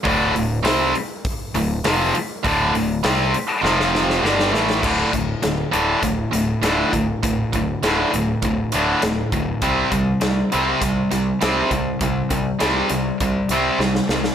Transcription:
<<
  \new Staff \with { instrumentName = "Distorted electric guitar" } { \clef bass \time 4/4 \key d \minor \tempo 4 = 100 <d, a, d>8 <d, a,>8 <c g c'>8 r4 <d, a,>8 <f, c f>8 r8 | <d, a, d>8 <d, a,>8 <c g c'>8 r8 <f, c f>4 <g, d g>8 <a, e a>8 | <d, a, d>8 <d, a,>8 <d, a,>8 <d, a, d>8 <d, a,>8 <d, a,>8 <d, a, d>8 <d, a,>8 | <d, a,>8 <d, a,>8 <d, a, d>8 <d, a,>8 <d, a,>8 <d, a, d>8 <d, a,>8 <d, a,>8 |
<c g c'>8 <c g>8 <c g>8 <c g c'>8 <c g>8 <c g>8 <c g c'>8 <c g>8 | <c g>8 <c g>8 <c g c'>8 <c g>8 <c g>8 <c g c'>8 <c g>8 <c g>8 | }
  \new Staff \with { instrumentName = "Distorted electric guitar" } { \clef bass \time 4/4 \key d \minor <d, a, d>8 <d, a,>8 <c g c'>8 r4 <d, a,>8 <f, c f>8 r8 | <d, a, d>8 <d, a,>8 <c g c'>8 r8 <f, c f>4 <g, d g>8 <a, e a>8 | <d, a, d>8 <d, a,>8 <d, a,>8 <d, a, d>8 <d, a,>8 <d, a,>8 <d, a, d>8 <d, a,>8 | <d, a,>8 <d, a,>8 <d, a, d>8 <d, a,>8 <d, a,>8 <d, a, d>8 <d, a,>8 <d, a,>8 |
<c g c'>8 <c g>8 <c g>8 <c g c'>8 <c g>8 <c g>8 <c g c'>8 <c g>8 | <c g>8 <c g>8 <c g c'>8 <c g>8 <c g>8 <c g c'>8 <c g>8 <c g>8 | }
  \new Staff \with { instrumentName = "Picked electric bass" } { \clef bass \time 4/4 \key d \minor d,,8 d,,8 c,8 r4 d,,8 f,,8 r8 | d,,8 d,,8 c,8 r8 f,,4 g,,8 a,,8 | d,,8 d,,8 d,,8 d,,8 d,,8 d,,8 d,,8 d,,8 | d,,8 d,,8 d,,8 d,,8 d,,8 d,,8 d,,8 d,,8 |
c,8 c,8 c,8 c,8 c,8 c,8 c,8 c,8 | c,8 c,8 c,8 c,8 c,8 c,8 c,8 c,8 | }
  \new DrumStaff \with { instrumentName = "Drums" } \drummode { \time 4/4 <hho bd>8 hho8 <hho sn>8 hho8 <hho bd>8 hho8 <hho sn>8 hho8 | <hho bd>8 hho8 <hho sn>8 hho8 sn16 sn16 sn16 sn16 sn16 sn16 sn16 sn16 | <cymc bd>8 <hh bd>8 <hh sn>8 hh8 <hh bd>8 hh8 <hh sn>8 <hh bd>8 | <hh bd>8 <hh bd>8 <hh sn>8 hh8 <hh bd>8 hh8 <hh sn>8 <hh bd>8 |
<hh bd>8 <hh bd>8 <hh sn>8 hh8 <hh bd>8 hh8 <hh sn>8 <hh bd>8 | <hh bd>8 <hh bd>8 <hh sn>8 hh8 <hh bd>8 hh8 sn16 sn16 sn16 sn16 | }
>>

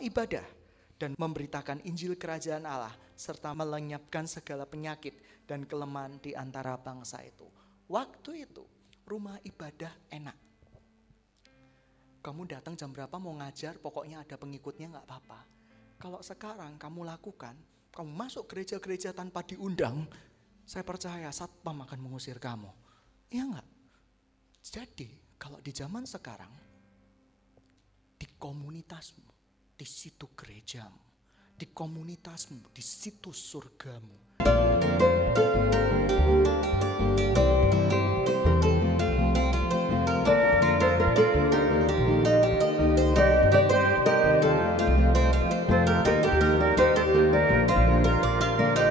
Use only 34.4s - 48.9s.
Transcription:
<<
  \new Staff \with { instrumentName = "Nylon-string guitar" } { \time 4/4 \key bes \major \tempo 4 = 166 d''4. c''4 a'4 g'8~ | g'4 r2. | d''4. c''4 c''8 bes'8 a'8~ | a'4 r2. |
d''4. c''8 bes'8 a'4 g'8~ | g'4 r2. | d''4 d''8 c''4 bes'4 a'8~ | a'4 r2 c''8 bes'8 |
bes'8 bes'4 d''8 c''8 c''8 bes'8 d''8~ | d''8 c''4 bes'4. d''8 c''8 | }
  \new Staff \with { instrumentName = "Cuban tres" } { \time 4/4 \key bes \major f'4 bes'8 c''4 f''4 bes'8~ | bes'8 g'4 d'8 g'8 d''4 g'8 | c'4 e'8 g'4 c''4 a'8~ | a'8 f'4 c'8 f'8 c''4 bes'8 |
d'4 f'8 bes'4 d''4 bes'8~ | bes'8 g'4 ees'8 g'8 ees''4 c''8 | ees'4 g'8 c''4 ees''4 a'8~ | a'8 f'4 c'8 f'8 c''4 bes'8 |
ees'8 g'8 bes'4 ees'8 g'4 r8 | r8 f'4 bes'8 d''8 f'4 ees'8 | }
  \new Staff \with { instrumentName = "Flute" } { \time 4/4 \key bes \major r1 | r1 | r1 | r1 |
bes'4. a'8 f'8 f'4 ees'8~ | ees'4 r2. | g'4 g'8 g'4 g'4 f'8~ | f'4 r2 a'8 g'8 |
g'8 g'4 bes'8 g'8 a'8 g'8 bes'8~ | bes'8 f'4 f'4. bes'8 g'8 | }
  \new Staff \with { instrumentName = "Steel-string acoustic guitar" } { \time 4/4 \key bes \major <d bes c' f'>8 <bes c' f'>8 <d bes c' f'>8 <bes c' f'>8 r8 <bes c' f'>8 <d bes c' f'>4 | <d g bes d' g'>8 <bes d' g'>8 <d g bes d' g'>8 <bes d' g'>8 r8 <bes d' g'>8 <d g bes d' g'>4 | <c e g c' e'>8 <g c' e'>8 <c e g c' e'>8 <g c' e'>8 r8 <g c' e'>8 <c e g c' e'>4 | <c f a c' f'>8 <a c' f'>8 <c f a c' f'>8 <a c' f'>8 r8 <a c' f'>8 <c f a c' f'>4 |
<d bes d' f'>8 <bes d' f'>8 <d bes d' f'>8 <bes d' f'>8 r8 <bes d' f'>8 <d bes d' f'>4 | <ees bes ees' g'>8 <bes ees' g'>8 <ees bes ees' g'>8 <bes ees' g'>8 r8 <bes ees' g'>8 <ees bes ees' g'>4 | <c ees g c' g'>8 <g c'>8 <c ees g c' g'>8 <g c' g'>8 r8 <g c' g'>8 <c ees g c' g'>4 | <c f a c' f'>8 <a c' f'>8 <c f a c' f'>8 <a c' f'>8 r8 <a c' f'>8 <c f a c' f'>4 |
<ees bes ees' g'>8 <bes ees' g'>8 <ees bes ees' g'>8 <bes ees' g'>8 r8 <bes ees' g'>8 <ees bes ees' g'>4 | <d bes d' f'>8 <bes d' f'>8 <d bes d' f'>8 <bes d' f'>8 r8 <bes d' f'>8 <d bes d' f'>4 | }
  \new Staff \with { instrumentName = "Upright bass" } { \clef bass \time 4/4 \key bes \major bes,,8. f,4. bes,8 r16 aes,,4 | g,,8. d,4. g,8 r16 g,,4 | c,8. g,4. c8 r16 e,4 | f,8. c,4. f8 r16 f,4 |
bes,,8. f,4. bes,8 r16 d,4 | ees,8. bes,,4. ees8 r16 des,4 | c,8. g,4. c8 r16 ees,4 | f,8. c,4. f8 r16 f,4 |
ees,8. ees,4~ ees,16 ees,2 | bes,,8. bes,,4~ bes,,16 bes,,2 | }
>>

